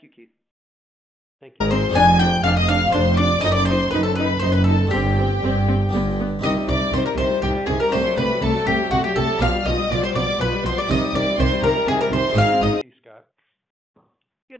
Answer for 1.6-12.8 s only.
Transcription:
Already playing: G#1 G#2 G#3 C4 D#4 G#4
1.70 C4 C5 C6
1.90 C4 D4 G#4
1.94 F1 F2 D4 G#5 G#6
2.19 D4 G5 G6
2.43 F1 F2 D4 F5 F6
2.56 D#5 D#6
2.68 D4 F5 F6
2.92 F1 F2 D4 C5 C6
3.17 D4 D5 D6
3.39 F#1 F#2 C4 D#4 A4 D#5 D#6
3.43 F#2 D#4 D#5
3.52 D5 D6
3.65 D#4 C5 C6
3.91 F#1 F#2 D#4 B4 B5
4.03 A4 A5
4.15 D#4 B4 B5
4.39 F#1 F#2 D#4 C5 C6
4.52 B4 B5
4.64 D#4 A4 A5
4.87 C4 D4 G4
4.91 G1 G2 C4 G4 G5
5.18 C4
5.41 G1 G2 C4
5.68 C4
5.89 G2 B3 D4 G4
5.93 G1 G2 B3
6.19 B3
6.39 C4 D#4 G4
6.43 C2 C3 D#3 D#5 D#6
6.56 G3
6.68 C2 C3 D#3 D5 D6
6.81 G3
6.93 C2 C3 D#3 C5 C6
7.04 G3 A#4 A#5
7.17 C2 C3 D#3 C5 C6
7.30 G3
7.42 C2 C3 D#3 G4 G5
7.55 G3
7.66 C2 C3 D#3 G#4 G#5
7.78 G3 A#4 A#5
7.88 C3 A3 D4 F#4 C5
7.93 C2 C3 A3 C6
8.05 F#3
8.16 C2 C3 A3 B4 B5
8.30 F#3
8.41 C2 C3 A3 A4 A5
8.55 F#3
8.66 C2 C3 A3 G4 G5
8.79 F#3
8.91 C2 C3 A3 F#4 F#5
9.03 F#3 G4 G5
9.16 C2 C3 A3 A4 A5
9.28 F#3
9.39 B1 B2 F3 D4 G4 F5 F6
9.54 G3
9.66 B1 B2 F3 D#5 D#6
9.79 G3
9.90 B1 B2 F3 D5 D6
10.02 G3 C5 C6
10.15 B1 B2 F3 D5 D6
10.28 G3
10.40 B1 B2 F3 B4 B5
10.53 G3
10.64 B1 B2 F3 C5 C6
10.78 G3 D5 D6
10.86 C2 C3 C4 D#4 G4 D#5 D#6
10.90 C3 D#3 D#5
11.03 G3
11.13 C2 C3 D#3 D5 D6
11.27 G3
11.38 C2 C3 D#3 C5 C6
11.52 G3
11.62 C2 C3 D#3 A#4 A#5
11.76 G3
11.87 C2 C3 D#3 G#4 G#5
12.00 G3 A#4 A#5
12.11 C2 C3 D#3 C5 C6
12.26 G3
12.30 G#3 C4 D#4
12.35 G#1 G#2 D#4 G#4 F5 F6
12.50 C4
12.60 G#1 G#2 D#4 D#5 D#6
12.74 C4

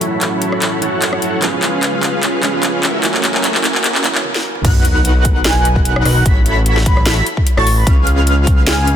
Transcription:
Already playing: A2 E3 F#3 A3 C#4 E4 F#4 A4 C#5 B5, riser
0.01 closed hi-hat
0.21 clap, closed hi-hat
0.42 closed hi-hat
0.52 cross-stick
0.62 clap, closed hi-hat
0.80 E3 F#3 A3 C#4 E4 F#4 A4 C#5 F#5, closed hi-hat
1.02 clap, closed hi-hat
1.13 cross-stick
1.22 closed hi-hat
1.40 C#3 F3 G#3 B3 C#4 F4 G#4 B4 F5, clap, closed hi-hat
1.45 G#4
1.62 clap, closed hi-hat
1.83 clap, closed hi-hat
2.03 clap, closed hi-hat
2.23 clap, closed hi-hat
2.42 F3 G#3 B3 C#4 G#4, clap, closed hi-hat
2.63 clap, closed hi-hat
2.83 F#2 F#3 C#4 E4 F#4 A#4 E5, clap, closed hi-hat
3.01 E3 F#3 A#3 C#4 E4 F#4 A#4 G#5, clap, closed hi-hat
3.05 F#4
3.14 clap
3.24 clap, closed hi-hat
3.34 clap
3.44 clap, closed hi-hat
3.55 clap
3.64 clap, closed hi-hat
3.75 clap
3.84 clap, closed hi-hat
3.95 clap
4.03 E3 F#3 A#3 C#4 E4, clap, closed hi-hat
4.13 E3 F#3 A#3 C#4, clap
4.17 A#4
4.24 high tom
4.35 snare
4.55 mid tom
4.64 B1 D#4 F#4 A#4 B4 F#5 F#6, kick, closed hi-hat, crash, sub drop
4.85 closed hi-hat
5.05 closed hi-hat
5.25 kick, closed hi-hat
5.45 G#5, snare, closed hi-hat
5.56 G#5
5.65 closed hi-hat
5.76 kick
5.85 closed hi-hat
5.96 cross-stick
6.05 B1 D#4 F#4 A#4 B4 F#5 F#6, cross-stick, open hi-hat
6.25 A1 E4 F#4 A4 C#5 B5 B6, kick, closed hi-hat
6.46 closed hi-hat
6.66 closed hi-hat
6.77 snare
6.86 B5, kick, closed hi-hat
6.97 cross-stick
7.06 snare, closed hi-hat
7.26 closed hi-hat
7.37 kick
7.47 closed hi-hat
7.57 A1 E4 F#4 A4 C#5 A5 C#6 A6, cross-stick
7.67 open hi-hat
7.78 B5
7.87 C#2 C#4 F4 G#4 B4 F5 F6, kick, closed hi-hat
8.07 closed hi-hat
8.27 closed hi-hat
8.47 kick, closed hi-hat
8.67 G#5, snare, closed hi-hat
8.78 G#5
8.87 closed hi-hat

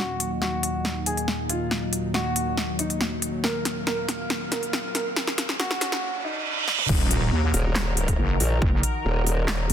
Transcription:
0.00 D#2 A#2 F#3 D#4 F#4, riser
0.20 closed hi-hat
0.42 F#4, snare
0.63 closed hi-hat
0.85 snare
1.06 G#4, closed hi-hat
1.17 closed hi-hat
1.28 snare
1.50 F4, closed hi-hat
1.71 snare
1.93 closed hi-hat
2.14 F#4, snare
2.36 closed hi-hat
2.58 snare
2.79 D#4, closed hi-hat
2.90 closed hi-hat
3.01 snare
3.22 closed hi-hat
3.44 A#4 F5, snare
3.65 snare, closed hi-hat
3.87 A#4, snare
4.09 snare, closed hi-hat
4.30 snare
4.52 A#4, snare, closed hi-hat
4.63 closed hi-hat
4.73 snare
4.95 A#4, snare, closed hi-hat
5.16 snare
5.27 snare
5.38 snare, closed hi-hat
5.49 snare
5.60 F#4, snare
5.71 snare
5.81 snare, closed hi-hat
5.92 snare
6.03 reverse cymbal
6.24 D#4
6.68 snare
6.79 mid tom
6.89 D#1 D#3 D#4 F#4 A#4, kick, crash, impact
7.11 closed hi-hat
7.32 D#2
7.54 D#1, open hi-hat
7.75 snare, clap
7.97 closed hi-hat
8.08 kick, closed hi-hat
8.19 F#1
8.40 A#1, open hi-hat
8.62 F#1, kick
8.83 closed hi-hat
9.05 D#1
9.27 open hi-hat
9.48 snare, clap

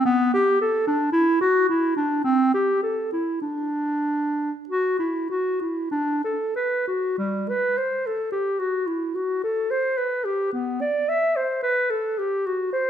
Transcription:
0.05 B3
0.33 G4
0.61 A4
0.87 D4
1.12 E4
1.41 F#4
1.69 E4
1.96 D4
2.24 C4
2.54 G4
2.83 A4
3.12 E4
3.42 D4
4.69 F#4
4.99 E4
5.30 F#4
5.61 E4
5.91 D4
6.24 A4
6.56 B4
6.87 F#4
7.18 G3
7.49 B4
7.77 C5
8.06 A4
8.32 G4
8.59 F#4
8.87 E4
9.15 F#4
9.44 A4
9.70 C5
9.97 B4
10.24 G4
10.52 B3
10.81 D5
11.09 E5
11.36 C5
11.63 B4
11.90 A4
12.18 G4
12.46 F#4
12.72 C5

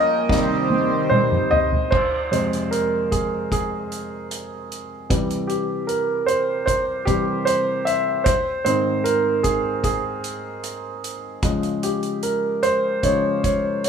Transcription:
Already playing: F3 G3 A#3 C#4 F4 A#4 C#5 D#5 G5
0.29 C3 D#3 G3 C4 D#4 G4 C5, kick, snare
0.70 high tom
1.10 C5, mid tom
1.32 mid tom
1.51 D#5, floor tom
1.72 floor tom
1.91 C5, kick, crash
2.31 F2 C3 G#3 C5, closed hi-hat
2.53 closed hi-hat
2.71 A#4, closed hi-hat
3.11 G#4, kick, closed hi-hat
3.52 G#4, kick, closed hi-hat
3.92 closed hi-hat
4.31 closed hi-hat
4.72 closed hi-hat
5.09 C3 E3 G3, kick, closed hi-hat
5.30 closed hi-hat
5.47 G4, closed hi-hat
5.87 A#4, closed hi-hat
6.26 C5, closed hi-hat
6.66 C5, kick, closed hi-hat
7.05 C3 E3 G3 G4, kick, closed hi-hat
7.45 C5, closed hi-hat
7.85 E5, closed hi-hat
8.24 C5, kick, closed hi-hat
8.65 G#2 D#3 C4 C5, closed hi-hat
9.04 A#4, closed hi-hat
9.43 G#4, kick, closed hi-hat
9.84 G#4, kick, closed hi-hat
10.24 closed hi-hat
10.64 closed hi-hat
11.04 closed hi-hat
11.43 C#3 F3 G#3, kick, closed hi-hat
11.63 closed hi-hat
11.83 G4, closed hi-hat
12.03 closed hi-hat
12.23 A#4, closed hi-hat
12.63 C5, closed hi-hat
13.03 C#3 F3 G#3 C#5, kick, closed hi-hat
13.44 C#5, kick, closed hi-hat
13.84 C#5, closed hi-hat

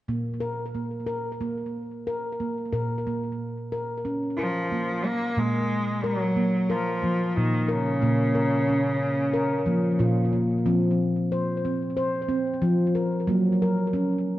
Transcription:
0.08 A#2 A#3
0.40 A#4
0.75 A#3
1.07 A#4
1.41 A#3
2.07 A#4
2.40 A#3
2.73 A#2 A#4
3.07 A#3
3.72 A#4
4.05 C#4
4.37 F3 A#4
4.72 A#3
5.06 A#3
5.37 A#2 G#3 A#3
6.04 F#3 A#4
6.37 A#3
6.70 F3 A#4
7.02 F3 A#3
7.31 F3
7.36 A#2 D#3
7.68 C#3 A#4
8.02 A#2 A#3
8.35 A#4
8.69 C#4
9.34 A#4
9.66 F3 A#3
9.99 A#2 F4
10.33 A#3
10.66 F3 C4
11.32 C5
11.65 C4
11.97 C5
12.29 C4
12.62 F3
12.95 A#4
13.27 F#3 A#3
13.62 A#4
13.93 C#4

